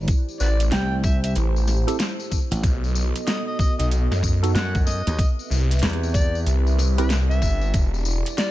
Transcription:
0.00 2.60 E4 medium
0.08 2.61 A3 medium
0.08 2.61 G4 medium
0.08 2.61 C5 medium
0.08 kick loud
0.08 closed hi-hat medium
0.08 tambourine medium
0.28 tambourine soft
0.40 0.70 A1 medium
0.40 0.47 F#4 medium
0.40 0.47 B4 medium
0.40 0.63 D5 loud
0.40 tambourine medium
0.60 closed hi-hat medium
0.60 tambourine soft
0.72 1.34 C2 loud
0.72 0.95 G5 medium
0.72 snare loud
0.72 closed hi-hat medium
0.72 tambourine medium
1.04 1.17 E5 medium
1.04 kick loud
1.04 tambourine loud
1.24 1.32 E5 medium
1.24 closed hi-hat medium
1.24 tambourine soft
1.35 1.84 A1 loud
1.35 closed hi-hat medium
1.35 tambourine medium
1.56 tambourine soft
1.67 snare soft
1.67 tambourine medium
1.87 1.96 C4 medium
1.87 1.96 E4 medium
1.87 1.96 G4 medium
1.87 1.96 A4 loud
1.87 closed hi-hat medium
1.87 tambourine soft
1.99 snare loud
1.99 closed hi-hat medium
1.99 tambourine medium
2.20 tambourine soft
2.32 kick medium
2.32 tambourine medium
2.51 2.61 A1 loud
2.51 closed hi-hat medium
2.51 tambourine soft
2.63 3.12 B1 loud
2.63 5.16 B3 medium
2.63 5.16 F#4 medium
2.63 5.16 A4 medium
2.63 5.16 D#5 medium
2.63 kick loud
2.63 closed hi-hat medium
2.63 tambourine medium
2.84 tambourine soft
2.95 tambourine medium
3.16 closed hi-hat medium
3.16 tambourine soft
3.27 3.40 D#5 medium
3.27 snare loud
3.27 closed hi-hat medium
3.27 tambourine medium
3.47 3.55 D#5 medium
3.59 3.72 D#5 medium
3.59 kick loud
3.59 tambourine medium
3.79 4.08 B1 medium
3.79 3.87 D#5 medium
3.79 closed hi-hat medium
3.79 tambourine soft
3.91 closed hi-hat medium
3.91 tambourine medium
4.11 4.53 F#2 loud
4.11 snare medium
4.11 tambourine soft
4.23 kick medium
4.23 tambourine loud
4.43 4.51 B3 medium
4.43 4.51 D#4 medium
4.43 4.51 F#4 medium
4.43 4.51 A4 loud
4.43 closed hi-hat medium
4.43 tambourine soft
4.55 5.04 F#2 loud
4.55 4.77 F#5 loud
4.55 snare loud
4.55 closed hi-hat medium
4.55 tambourine medium
4.75 kick loud
4.75 tambourine soft
4.87 5.27 D#5 medium
4.87 snare soft
4.87 tambourine loud
5.07 5.17 D#2 loud
5.07 closed hi-hat medium
5.07 tambourine soft
5.18 7.72 C4 medium
5.18 8.50 G4 medium
5.18 7.71 B4 medium
5.18 7.71 E5 medium
5.18 kick loud
5.18 closed hi-hat medium
5.18 tambourine medium
5.39 tambourine soft
5.50 5.80 C2 medium
5.50 tambourine medium
5.71 closed hi-hat medium
5.71 tambourine soft
5.79 snare loud
5.79 closed hi-hat soft
5.79 tambourine medium
5.83 6.45 E2 loud
5.83 closed hi-hat medium
5.90 closed hi-hat soft
5.93 closed hi-hat soft
6.03 tambourine soft
6.14 6.37 D5 loud
6.14 kick loud
6.14 tambourine medium
6.35 tambourine soft
6.46 7.40 C2 loud
6.46 closed hi-hat medium
6.46 tambourine medium
6.67 tambourine soft
6.78 snare soft
6.78 tambourine loud
6.98 7.07 C4 medium
6.98 7.07 E4 medium
6.98 7.06 G4 medium
6.98 7.07 B4 loud
6.98 7.14 B4 medium
6.98 closed hi-hat medium
6.98 tambourine soft
7.10 snare loud
7.10 closed hi-hat medium
7.10 tambourine medium
7.30 7.82 E5 loud
7.30 tambourine soft
7.42 7.72 G1 loud
7.42 kick medium
7.42 tambourine loud
7.61 tambourine soft
7.73 8.23 E1 medium
7.73 8.50 E4 medium
7.73 8.50 D5 medium
7.73 kick loud
7.73 closed hi-hat medium
7.73 tambourine medium
7.94 tambourine soft
8.05 tambourine medium
8.26 closed hi-hat medium
8.26 tambourine soft
8.38 8.50 D5 medium
8.38 snare loud
8.38 closed hi-hat medium
8.38 tambourine medium

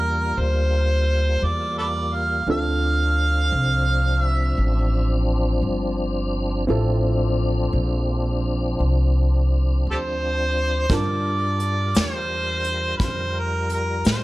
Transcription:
0.00 0.34 E2 medium
0.00 2.44 G3 medium
0.00 2.43 A#3 soft
0.00 2.44 A#3 medium
0.00 2.44 D4 soft
0.00 2.44 F4 medium
0.00 2.44 F4 soft
0.00 0.41 A#4 medium
0.00 2.45 A5 soft
0.38 1.40 D2 medium
0.38 1.45 C5 medium
1.42 2.44 E2 medium
1.42 1.77 D5 medium
1.78 1.86 A4 medium
1.78 1.86 B4 medium
1.78 2.15 D5 medium
2.14 2.48 F5 medium
2.47 3.49 D2 medium
2.47 6.65 F3 medium
2.47 6.65 C4 soft
2.47 6.65 C4 medium
2.47 6.65 D4 soft
2.47 6.65 D4 medium
2.47 6.66 F4 soft
2.47 6.66 A4 medium
2.51 4.23 F5 loud
3.52 4.55 C2 medium
4.23 5.26 E5 loud
4.58 5.60 A1 medium
5.62 6.65 G1 medium
6.67 7.71 A1 medium
6.67 10.86 F3 medium
6.67 10.85 C4 medium
6.67 10.87 C4 medium
6.67 10.86 D4 medium
6.67 10.86 E4 soft
6.67 10.86 F4 soft
6.67 10.86 A4 medium
7.73 8.75 A#1 medium
8.80 9.82 C2 medium
9.87 10.88 D2 medium
9.87 9.97 G4 medium
9.87 9.98 A4 medium
9.87 10.96 C5 medium
10.89 11.92 G2 medium
10.89 14.23 G3 medium
10.89 14.23 D4 soft
10.89 14.23 F4 medium
10.89 14.23 F4 soft
10.89 14.23 A#4 medium
10.89 14.23 A#4 soft
10.89 14.23 A5 soft
10.89 kick loud
10.89 closed hi-hat medium
10.95 12.01 D5 medium
11.60 closed hi-hat soft
11.95 12.98 E2 medium
11.95 snare medium
11.95 closed hi-hat medium
12.00 12.96 C5 medium
12.64 closed hi-hat medium
12.97 14.02 F2 medium
12.97 13.04 B4 medium
12.97 kick medium
12.97 closed hi-hat medium
13.03 13.40 C5 medium
13.39 13.72 A#4 medium
13.69 14.04 A#4 medium
13.69 closed hi-hat soft
14.05 14.23 A2 medium
14.05 14.23 C5 medium
14.05 snare medium
14.05 closed hi-hat medium

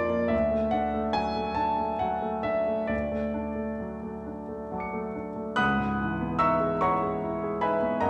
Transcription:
0.00 0.29 F2 soft
0.00 0.24 F3 soft
0.00 0.10 A#3 soft
0.00 0.35 D#4 soft
0.00 0.32 D5 medium
0.00 0.36 C6 medium
0.00 0.35 D6 loud
0.10 0.31 A#3 soft
0.28 2.87 D2 medium
0.28 0.72 E5 medium
0.51 0.85 A3 soft
0.71 1.07 D4 soft
0.71 1.14 F#5 medium
0.94 1.28 A3 soft
1.13 1.49 F#3 soft
1.13 1.57 G#5 medium
1.37 1.71 A3 soft
1.55 1.92 D4 soft
1.55 2.00 A5 medium
1.78 2.14 A3 soft
1.99 2.37 F#3 soft
1.99 2.45 F#5 medium
2.22 2.59 A3 soft
2.43 2.82 D4 soft
2.43 2.91 E5 medium
2.68 2.92 A3 soft
2.87 5.54 D2 soft
2.87 5.15 D5 medium
3.12 3.50 A3 soft
3.34 3.72 D4 soft
3.55 3.94 A3 soft
3.80 4.17 F#3 soft
4.03 4.40 A3 soft
4.26 4.63 D4 soft
4.48 4.85 A3 soft
4.71 5.08 F#3 soft
4.71 5.55 F#5 soft
4.71 5.57 A5 soft
4.77 5.58 D6 soft
4.77 5.60 C#7 soft
4.94 5.30 A3 soft
5.15 5.51 D4 soft
5.36 5.58 A3 soft
5.56 7.98 C#2 soft
5.56 6.36 F#5 medium
5.56 6.35 B5 medium
5.56 6.36 D#6 medium
5.56 6.39 F#6 medium
5.78 6.12 G#2 soft
6.01 6.33 E3 soft
6.21 6.54 B3 soft
6.39 6.73 D#4 soft
6.39 6.78 E5 medium
6.39 6.78 A#5 medium
6.39 6.78 C#6 medium
6.39 6.81 E6 medium
6.60 6.94 G#4 soft
6.81 7.15 E4 soft
6.81 7.59 C#5 medium
6.81 7.59 F#5 medium
6.81 7.59 A#5 medium
6.81 7.62 C#6 medium
7.03 7.35 G#4 soft
7.24 7.55 E4 soft
7.44 7.75 G#4 soft
7.61 7.95 D#4 soft
7.61 8.00 B4 medium
7.61 8.00 E5 medium
7.61 7.99 G#5 medium
7.61 8.02 B5 medium
7.82 8.02 B3 soft
8.00 8.10 F#2 soft
8.00 8.10 A#4 soft
8.00 8.10 D#5 medium
8.00 8.10 F#5 medium
8.00 8.10 A#5 medium

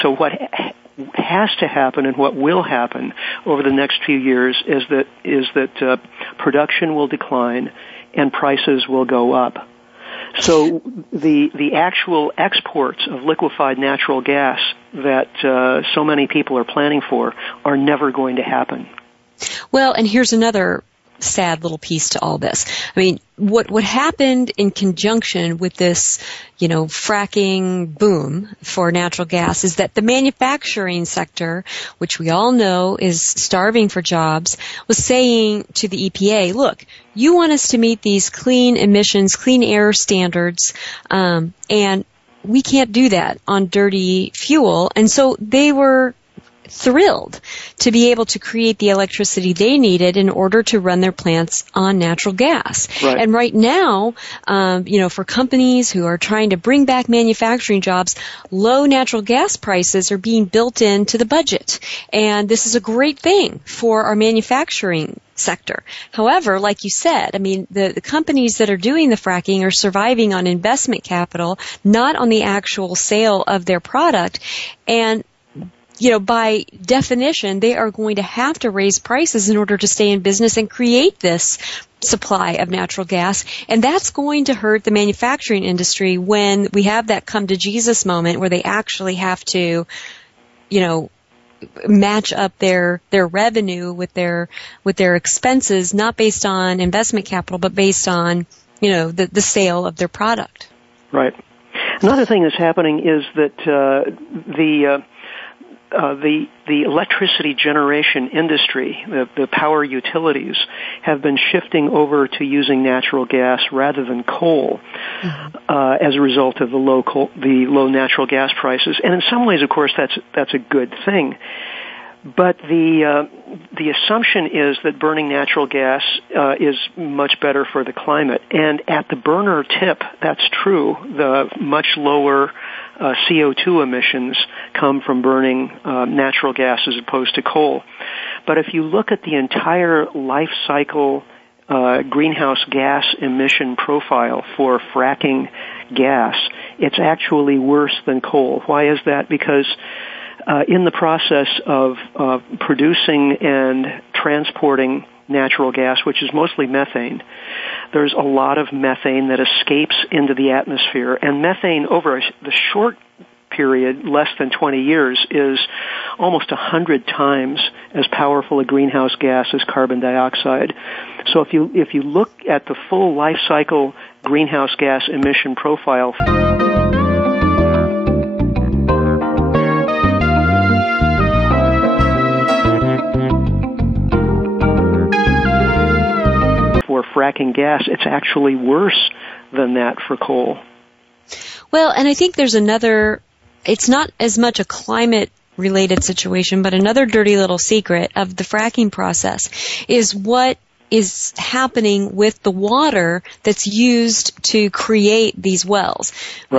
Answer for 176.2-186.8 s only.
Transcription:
176.26 176.53 F1 loud
176.26 176.48 G#3 medium
176.26 176.48 D#4 medium
176.26 176.48 F4 medium
176.26 176.40 F4 medium
176.26 176.49 C5 medium
176.26 176.57 D#5 loud
176.44 muted clean electric guitar stroke soft
176.59 176.65 G3 medium
176.59 176.73 A#3 medium
176.59 177.46 D#4 medium
176.59 177.46 F4 medium
176.59 177.46 C5 medium
176.59 176.90 D#5 medium
176.65 177.49 G#3 medium
176.76 176.89 F1 medium
176.93 177.18 F2 medium
176.93 178.52 D5 medium
176.93 muted clean electric guitar stroke soft
177.25 177.38 C4 medium
177.41 177.54 F2 loud
177.41 177.54 D#4 medium
177.57 177.84 E2 loud
177.57 178.62 G#3 medium
177.57 178.62 E4 medium
177.57 178.62 F#4 medium
177.57 178.62 D5 medium
177.74 177.87 E4 medium
177.91 muted clean electric guitar stroke soft
178.07 178.20 D2 medium
178.07 178.20 C4 medium
178.23 muted clean electric guitar stroke soft
178.39 178.52 A#1 medium
178.39 178.52 D4 medium
178.56 178.69 B1 medium
178.56 178.69 B3 medium
178.72 178.85 C#2 medium
178.88 179.14 D#2 loud
178.88 179.10 A#3 medium
178.88 179.10 D#4 medium
178.88 179.02 D#4 medium
178.88 179.10 G4 medium
178.88 179.10 C5 loud
179.21 180.08 A#3 medium
179.21 180.08 D#4 medium
179.21 180.08 G4 medium
179.21 180.09 A#4 loud
179.21 muted clean electric guitar stroke soft
179.37 179.51 D#2 loud
179.37 179.50 C4 medium
179.54 179.80 D#3 medium
179.54 179.67 A#3 medium
179.54 179.85 C#5 medium
179.87 180.18 D#5 loud
179.87 muted clean electric guitar stroke soft
180.03 180.16 G2 medium
180.03 180.16 C4 medium
180.20 180.52 D#2 medium
180.20 181.21 F5 loud
180.36 180.49 D#4 medium
180.52 180.78 G2 medium
180.52 muted clean electric guitar stroke soft
180.69 180.82 A#3 medium
181.01 181.14 D#2 loud
181.17 181.30 G#1 medium
181.17 181.31 G3 medium
181.17 181.54 D#5 loud
181.33 181.50 A#1 medium
181.50 181.76 C2 loud
181.50 181.72 A#3 medium
181.50 181.64 C4 medium
181.50 181.72 C#4 medium
181.50 181.72 E4 medium
181.50 181.72 C5 medium
181.50 183.48 E5 loud
181.68 muted clean electric guitar stroke soft
181.82 182.70 A#3 medium
181.82 181.97 A#3 medium
181.82 182.70 C#4 medium
181.82 182.70 E4 medium
181.82 182.70 C5 medium
181.99 182.12 C2 medium
181.99 182.13 A#4 medium
181.99 182.13 C#5 medium
181.99 182.13 E5 medium
182.15 182.41 C3 medium
182.15 muted clean electric guitar stroke soft
182.48 182.62 C4 medium
182.48 182.70 A#4 medium
182.48 182.69 C#5 medium
182.48 182.69 E5 loud
182.65 182.78 A#2 loud
182.65 182.78 E4 medium
182.81 182.94 C3 loud
182.98 183.11 D#4 medium
183.14 183.27 C3 loud
183.14 muted clean electric guitar stroke soft
183.30 183.43 C2 medium
183.30 183.43 E4 medium
183.46 183.60 G1 medium
183.46 muted clean electric guitar stroke soft
183.63 183.76 C4 medium
183.79 183.92 F1 medium
183.79 183.92 A#3 medium
183.95 184.09 G1 medium
184.12 184.38 F1 loud
184.12 184.45 G#3 medium
184.12 184.45 D#4 medium
184.12 184.25 F4 medium
184.12 184.45 G4 medium
184.12 184.45 A#4 loud
184.45 muted clean electric guitar stroke soft
184.61 184.74 F1 medium
184.61 184.68 G3 medium
184.61 184.74 D#4 medium
184.61 185.27 D#4 medium
184.61 185.27 G4 medium
184.61 185.27 A#4 loud
184.67 185.30 G#3 medium
184.77 185.04 F2 loud
184.77 184.91 C4 medium
184.94 muted clean electric guitar stroke soft
185.12 185.47 G#5 loud
185.26 185.40 C#2 loud
185.26 185.40 C4 medium
185.42 185.69 C2 medium
185.42 186.12 F5 loud
185.42 muted clean electric guitar stroke soft
185.59 185.72 G#3 medium
185.59 186.36 G#3 medium
185.59 186.36 D#4 medium
185.59 186.36 G4 medium
185.59 185.67 A4 medium
185.67 186.39 A#4 medium
185.76 186.02 D#2 medium
185.76 185.89 A#3 medium
186.09 186.75 D#5 medium
186.09 muted clean electric guitar stroke soft
186.25 186.38 C2 medium
186.41 186.54 G#1 medium
186.41 186.54 C4 medium
186.58 186.71 A#1 medium
186.58 186.71 A#3 medium
186.74 186.81 C2 loud
186.74 186.81 A#3 medium
186.74 186.81 C4 medium
186.74 186.81 D#4 medium
186.74 186.81 F#4 medium
186.74 186.81 C5 medium
186.74 186.81 D#5 medium

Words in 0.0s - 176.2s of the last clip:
So what has to happen and what will happen over the next few years is that is that uh, production will decline and prices will go up. So the the actual exports of liquefied natural gas that uh, so many people are planning for are never going to happen. Well, and here's another sad little piece to all this. I mean, what what happened in conjunction with this, you know, fracking boom for natural gas is that the manufacturing sector, which we all know is starving for jobs, was saying to the EPA, "Look, you want us to meet these clean emissions, clean air standards, um, and we can't do that on dirty fuel." And so they were thrilled to be able to create the electricity they needed in order to run their plants on natural gas. Right. And right now, um, you know, for companies who are trying to bring back manufacturing jobs, low natural gas prices are being built into the budget. And this is a great thing for our manufacturing sector. However, like you said, I mean, the, the companies that are doing the fracking are surviving on investment capital, not on the actual sale of their product. And you know, by definition, they are going to have to raise prices in order to stay in business and create this supply of natural gas. And that's going to hurt the manufacturing industry when we have that come to Jesus moment where they actually have to, you know, match up their their revenue with their with their expenses not based on investment capital but based on you know the the sale of their product right another thing that's happening is that uh, the uh, uh, the the electricity generation industry, the, the power utilities, have been shifting over to using natural gas rather than coal, mm-hmm. uh, as a result of the low coal, the low natural gas prices. And in some ways, of course, that's that's a good thing. but the uh, the assumption is that burning natural gas uh, is much better for the climate. And at the burner tip, that's true. The much lower uh, CO2 emissions come from burning uh, natural gas as opposed to coal. But if you look at the entire life cycle uh, greenhouse gas emission profile for fracking gas, it's actually worse than coal. Why is that? Because uh, in the process of uh, producing and transporting natural gas, which is mostly methane, there's a lot of methane that escapes into the atmosphere. And methane over the short period, less than 20 years, is almost 100 times as powerful a greenhouse gas as carbon dioxide. So if you, if you look at the full life cycle greenhouse gas emission profile